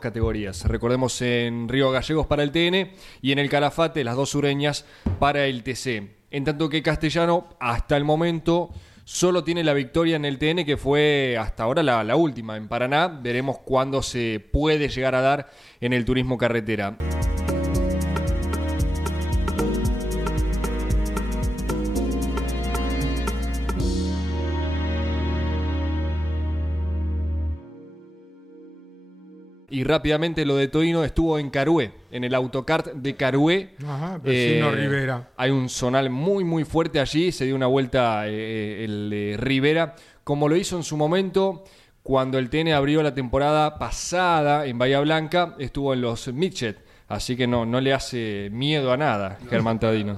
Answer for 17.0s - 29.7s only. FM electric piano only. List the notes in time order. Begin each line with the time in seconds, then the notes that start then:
Already playing: F#3 C#4 D#4 F4 A#4
17.47 F#3 C#4 D#4 F4 C#5
17.73 F#3 C#4 D#4 F4 C#5
19.58 G#3 A#3 D#4 F#4 A#4
19.65 B3
21.68 G#3 B3 D#4 F#4 B4
21.94 G#3 C4 C#4 F4 A#4
23.76 F#3 C#4 D#4
23.82 F4 A#4